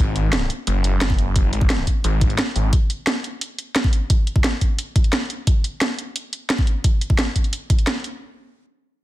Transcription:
0.00 detuned saw bass G#1
0.16 closed hi-hat
0.33 snare, closed hi-hat
0.50 closed hi-hat
0.67 detuned saw bass F#1, closed hi-hat
0.84 closed hi-hat
1.01 snare, closed hi-hat
1.10 kick
1.19 closed hi-hat
1.36 kick, closed hi-hat
1.53 detuned saw bass G#1, closed hi-hat
1.61 kick
1.70 snare, closed hi-hat
1.87 kick, closed hi-hat
2.04 detuned saw bass G#1, closed hi-hat
2.21 kick, closed hi-hat
2.30 closed hi-hat
2.38 snare, closed hi-hat
2.56 detuned saw bass G#1, closed hi-hat
2.73 kick, closed hi-hat
2.90 closed hi-hat
3.07 snare, closed hi-hat
3.24 closed hi-hat
3.41 closed hi-hat
3.58 closed hi-hat
3.76 snare, closed hi-hat
3.84 kick
3.93 closed hi-hat
4.10 kick, closed hi-hat
4.27 closed hi-hat
4.36 kick
4.44 snare, closed hi-hat
4.61 kick, closed hi-hat
4.79 closed hi-hat
4.96 kick, closed hi-hat
5.04 closed hi-hat
5.13 snare, closed hi-hat
5.30 closed hi-hat
5.47 kick, closed hi-hat
5.64 closed hi-hat
5.81 snare, closed hi-hat
5.99 closed hi-hat
6.16 closed hi-hat
6.33 closed hi-hat
6.50 snare, closed hi-hat
6.59 kick
6.67 closed hi-hat
6.84 kick, closed hi-hat
7.01 closed hi-hat
7.10 kick
7.19 snare, closed hi-hat
7.36 kick, closed hi-hat
7.44 closed hi-hat
7.53 closed hi-hat
7.70 kick, closed hi-hat
7.79 closed hi-hat
7.87 snare, closed hi-hat
8.04 closed hi-hat

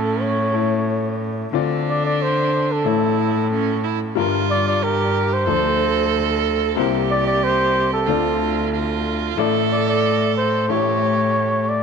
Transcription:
Already playing: upright piano A1 A2 A3 E4 C#5, cello A2, viola C#4, flugelhorn A4
0.21 flugelhorn C#5
0.53 upright piano A3 E4 C#5
1.53 upright piano D2 D3 C4 F4 D5, cello D3, viola D4
1.89 flugelhorn D5
2.05 flugelhorn D5
2.22 flugelhorn C5
2.72 flugelhorn A4
2.85 upright piano A1 A2 A3 E4 C#5, cello A2, viola E4
3.52 viola C#4
3.84 viola E4
4.15 upright piano G1 G2 G3 F4 A#4, cello G2, viola F4
4.51 flugelhorn D5
4.67 flugelhorn D5
4.83 viola G4, flugelhorn A#4
5.33 flugelhorn C5
5.47 upright piano D2 D3 F3 D4 C5, cello D2, viola A4
6.76 upright piano C2 C3 A#3 E4 C5, cello C2, viola G4
7.11 flugelhorn D5
7.27 flugelhorn D5
7.44 flugelhorn C5
7.93 flugelhorn A4
8.07 upright piano D2 D3 C4 F4 D5, cello D2, viola F4
8.73 viola F4
9.37 upright piano A1 A2 A3 E4 D5, cello A2, viola A4
9.72 flugelhorn D5
9.88 flugelhorn D5
10.37 flugelhorn C5
10.68 upright piano A1 A2 A3 E4 C#5, cello A2, viola G4, flugelhorn C#5
11.70 flugelhorn D5

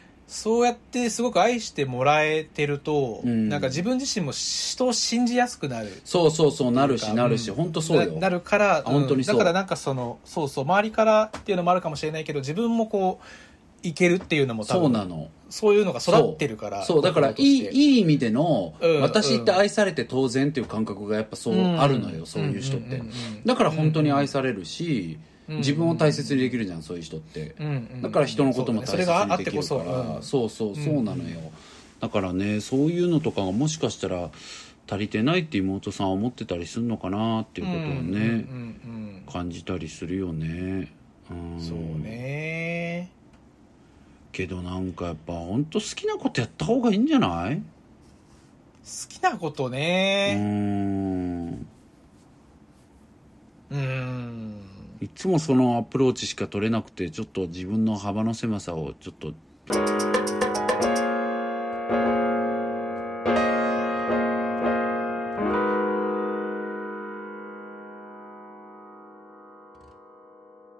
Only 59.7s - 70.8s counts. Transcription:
Already playing: grand piano D#4 F#4 A#4 B4 C#5
59.70 grand piano G#3 D#4 F#4, shaker
59.74 grand piano A#4 C#5
59.87 shaker
60.00 shaker
60.14 cross-stick, shaker
60.27 shaker
60.41 grand piano F#5 B5, cross-stick, shaker
60.55 grand piano D#5 G#5, shaker
60.69 grand piano A#4 D#5, cross-stick, shaker
60.80 grand piano A#3 F4 G#4 C5 C#5, shaker
60.96 shaker
61.89 grand piano A#3 F4 G#4 C5
61.93 grand piano C#5
62.03 grand piano A#3 F4 G#4 C5 C#5
63.26 grand piano A#3 F4 G#4 C5 C#5
63.36 grand piano D#5
64.08 grand piano A#3 F4 G#4 C5 D#5
64.62 grand piano A#3 F4 G#4 C5
64.66 grand piano D#5
65.38 grand piano G#3 D#4
65.46 grand piano F#4 A#4
65.53 grand piano B4

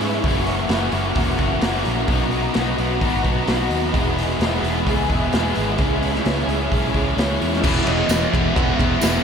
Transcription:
Already playing: overdriven electric guitar C#3 E3 G#3 C#4 E4, string machine B4 E5 G#5 C#6
0.00 fingered electric bass G#2, overdriven electric guitar G#3 C#4 E4, open hi-hat
0.24 fingered electric bass F#1, overdriven electric guitar F#2 C#3 E3 A#3 C#4 E4 F#4, string machine F#5 A#5, kick, open hi-hat
0.47 overdriven electric guitar E3 A#3 E4, open hi-hat
0.69 fingered electric bass F#1, overdriven electric guitar C#3 E3 A#3 C#4 E4 F#4, snare, open hi-hat
0.92 fingered electric bass F#1, overdriven electric guitar E3 A#3 E4, open hi-hat
1.15 fingered electric bass E1, overdriven electric guitar F#2 C#3 E3 A#3 C#4 E4 F#4, kick, open hi-hat
1.37 fingered electric bass F#1, overdriven electric guitar E3 A#3 C#4 E4 F#4, kick, open hi-hat
1.61 fingered electric bass F#1, overdriven electric guitar C#3 E3 A#3 C#4 E4 F#4, snare, open hi-hat
1.85 fingered electric bass A#1, overdriven electric guitar E3 A#3 E4, open hi-hat
2.08 fingered electric bass B1, overdriven electric guitar B2 F#3 B3 D#4 F#4, string machine D#5 F#5 B5, kick, open hi-hat
2.31 overdriven electric guitar F#3 B3 D#4, open hi-hat
2.54 fingered electric bass B1, overdriven electric guitar B2 F#3 B3 D#4 F#4, snare, open hi-hat
2.78 fingered electric bass B1, overdriven electric guitar F#3 B3 D#4, open hi-hat
3.01 fingered electric bass G#1, overdriven electric guitar B2 F#3 B3 D#4 F#4, kick, open hi-hat
3.22 fingered electric bass B1, overdriven electric guitar F#3 B3 D#4 F#4, kick, open hi-hat
3.47 fingered electric bass B1, overdriven electric guitar B2 F#3 B3 D#4 F#4, snare, open hi-hat
3.70 fingered electric bass D#2, overdriven electric guitar F#3 B3 D#4, open hi-hat
3.92 fingered electric bass E1, overdriven electric guitar E2 B2 E3 G#3 B3 E4 G#4, string machine G#4 E5, kick, open hi-hat
4.18 overdriven electric guitar G#3 B3 E4, open hi-hat
4.40 fingered electric bass E1, overdriven electric guitar E3 G#3 B3 E4 G#4, snare, open hi-hat
4.63 fingered electric bass E1, overdriven electric guitar G#3 B3 E4, open hi-hat
4.86 fingered electric bass C#2, overdriven electric guitar E2 B2 E3 G#3 B3 E4 G#4, kick, open hi-hat
5.09 fingered electric bass E1, overdriven electric guitar E3 G#3 B3 E4 G#4, kick, open hi-hat
5.32 fingered electric bass E1, overdriven electric guitar E3 G#3 B3 E4, snare, open hi-hat
5.36 overdriven electric guitar G#4
5.54 fingered electric bass G#1, overdriven electric guitar G#3 B3 E4, open hi-hat
5.77 fingered electric bass C#2, overdriven electric guitar C#3 E3 G#3 C#4 E4, string machine G#4 C#5 E5, kick, open hi-hat
6.01 overdriven electric guitar G#3 C#4 E4, open hi-hat
6.15 snare
6.24 fingered electric bass C#2, overdriven electric guitar C#3 E3 G#3 C#4 E4, snare, open hi-hat
6.47 fingered electric bass C#2, overdriven electric guitar G#3 C#4 E4, open hi-hat
6.69 fingered electric bass B1, overdriven electric guitar C#3 E3 G#3 C#4 E4, kick, open hi-hat
6.92 fingered electric bass C#2, overdriven electric guitar G#3 C#4 E4, kick, open hi-hat
7.15 fingered electric bass C#2, overdriven electric guitar C#3 E3 G#3 C#4 E4, soft synth lead C#5, snare, open hi-hat
7.38 fingered electric bass E2, overdriven electric guitar G#3 C#4 E4, open hi-hat
7.53 snare
7.60 distorted electric guitar E2 B2, overdriven electric guitar E2 E3 G#3 B3 E4, soft synth lead E5, kick, crash
7.65 fingered electric bass E1, overdriven electric guitar B2, distorted electric guitar E3
7.84 fingered electric bass E1, overdriven electric guitar G#3 B3 E4, soft synth lead D#5, ride
7.88 overdriven electric guitar E3 G#3 E4
8.08 fingered electric bass E1, overdriven electric guitar E2 B2 E3 G#3 B3 E4, snare, ride, tambourine
8.12 overdriven electric guitar G#3
8.30 fingered electric bass E1, overdriven electric guitar E3 G#3 B3 E4, soft synth lead E5, kick
8.34 overdriven electric guitar E3 G#3 B3, ride
8.54 fingered electric bass E1, distorted electric guitar E2 B2 E3, overdriven electric guitar E3 G#3 B3 E4, soft synth lead F#5, kick, ride
8.76 fingered electric bass E1, overdriven electric guitar G#3 B3 E4, soft synth lead E5, kick, ride
8.82 overdriven electric guitar E3
9.01 fingered electric bass E1, overdriven electric guitar E3 G#3 B3 E4, snare, ride, tambourine

